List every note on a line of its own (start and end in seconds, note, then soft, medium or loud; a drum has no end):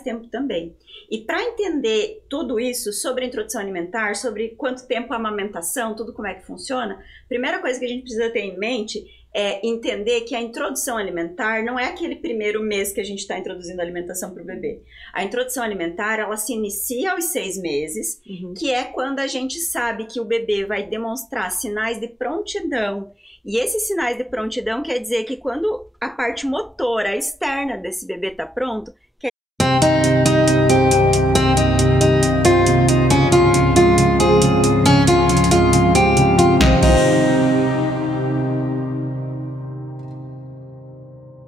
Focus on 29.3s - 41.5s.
29.60 33.07 C2 medium
29.60 33.07 G2 medium
29.60 30.02 C3 medium
29.60 33.07 D#3 medium
29.60 29.77 C4 loud
29.60 31.33 C4 medium
29.60 closed hi-hat medium
29.82 30.23 D#4 medium
29.82 closed hi-hat medium
30.04 30.46 C3 medium
30.04 closed hi-hat medium
30.25 31.35 G3 medium
30.25 30.67 D#4 medium
30.25 closed hi-hat medium
30.48 30.90 C3 medium
30.48 closed hi-hat medium
30.69 31.79 C4 medium
30.69 31.31 G4 medium
30.69 closed hi-hat medium
30.91 31.33 C3 medium
30.91 closed hi-hat medium
31.13 closed hi-hat medium
31.35 31.77 C3 medium
31.35 33.09 A#3 medium
31.35 31.52 C4 loud
31.35 closed hi-hat medium
31.57 31.98 D#4 medium
31.57 closed hi-hat medium
31.79 32.20 C3 medium
31.79 closed hi-hat medium
32.00 33.10 G3 medium
32.00 32.42 D#4 medium
32.00 closed hi-hat medium
32.22 32.65 C3 medium
32.22 closed hi-hat medium
32.45 33.10 C4 medium
32.45 32.86 F4 medium
32.45 closed hi-hat medium
32.66 33.10 C3 medium
32.66 closed hi-hat medium
32.88 33.05 D#4 medium
32.88 closed hi-hat medium
33.10 36.57 C#2 medium
33.10 36.57 G#2 medium
33.10 33.52 C#3 medium
33.10 36.57 F3 medium
33.10 36.57 C4 medium
33.10 33.27 C#4 loud
33.10 closed hi-hat medium
33.32 33.73 F4 medium
33.32 closed hi-hat medium
33.54 33.96 C#3 medium
33.54 closed hi-hat medium
33.76 34.86 G#3 medium
33.76 34.17 F4 medium
33.76 closed hi-hat medium
33.97 34.40 C#3 medium
33.97 closed hi-hat medium
34.20 35.29 C4 medium
34.20 34.82 G#4 medium
34.20 closed hi-hat medium
34.42 34.84 C#3 medium
34.42 closed hi-hat medium
34.64 closed hi-hat medium
34.86 35.28 C#3 medium
34.86 35.02 C#4 loud
34.86 closed hi-hat medium
35.07 35.49 F4 medium
35.07 closed hi-hat medium
35.29 35.72 C#3 medium
35.29 closed hi-hat medium
35.37 closed hi-hat medium
35.44 closed hi-hat soft
35.51 36.61 G#3 medium
35.51 35.92 F4 medium
35.51 closed hi-hat medium
35.73 36.15 C#3 medium
35.73 closed hi-hat medium
35.95 36.61 C4 medium
35.95 36.36 G4 medium
35.95 closed hi-hat medium
36.17 36.61 C#3 medium
36.17 closed hi-hat medium
36.38 36.55 F4 medium
36.38 closed hi-hat medium
36.55 36.70 C3 medium
36.59 39.79 C3 medium
36.59 36.72 D#3 medium
36.59 39.79 C4 medium
36.59 39.79 D#4 medium
36.59 36.73 D#4 medium
36.59 39.79 G4 medium
36.59 kick loud
36.59 snare medium
36.63 36.74 G3 medium
36.67 36.76 C4 medium
36.77 39.95 C3 medium
36.81 39.99 D#3 medium
36.81 40.03 G3 medium
36.81 37.88 D#4 medium
36.81 kick loud
36.81 crash medium
36.89 40.07 C4 medium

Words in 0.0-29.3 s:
tempo também. E para entender tudo isso sobre a introdução alimentar, sobre quanto tempo a amamentação, tudo como é que funciona, primeira coisa que a gente precisa ter em mente é entender que a introdução alimentar não é aquele primeiro mês que a gente está introduzindo alimentação para o bebê. A introdução alimentar ela se inicia aos seis meses, que é quando a gente sabe que o bebê vai demonstrar sinais de prontidão. E esses sinais de prontidão quer dizer que quando a parte motora externa desse bebê está pronto, quer